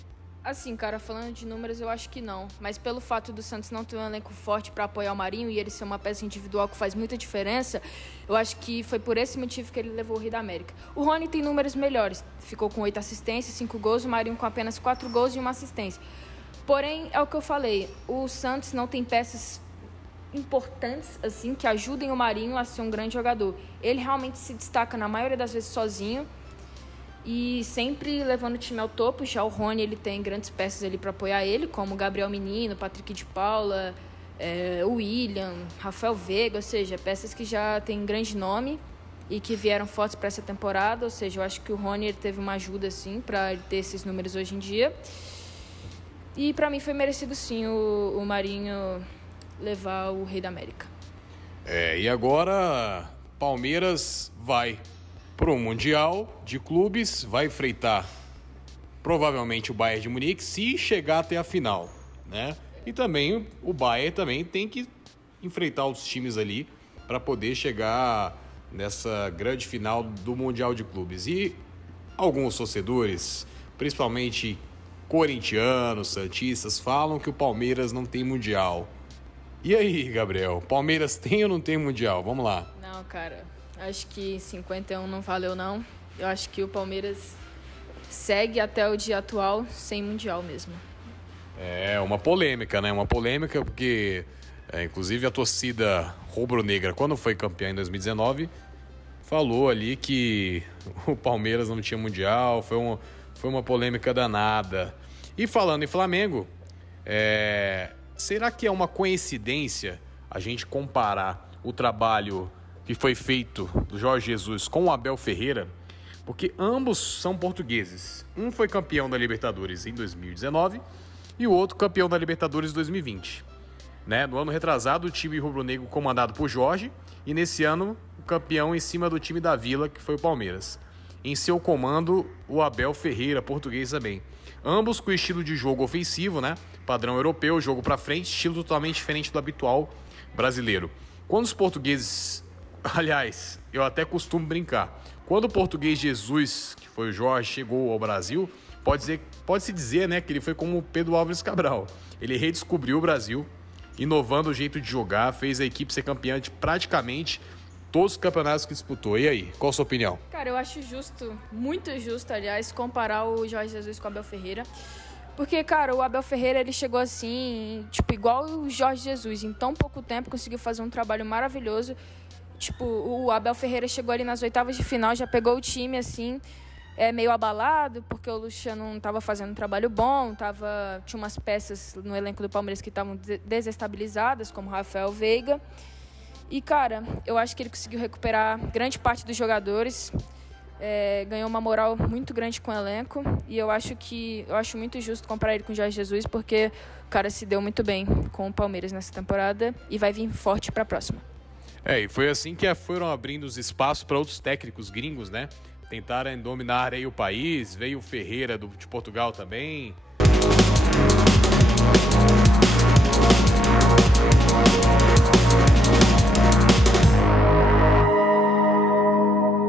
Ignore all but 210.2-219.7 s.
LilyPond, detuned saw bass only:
\new Staff \with { instrumentName = "Detuned saw bass" } { \clef bass \time 4/4 \key gis \dorian \tempo 4 = 177 gis,,4 gis,,4 fis,,2 | ais,,4. ais,,8 ais,,4. ais,,8~ | ais,,4 ais,,4 ais,,4 ais,,4 | ais,,4. ais,,8 ais,,4. ais,,8~ |
ais,,4 ais,,4 ais,,2 | gis,,2. r4 | r1 | }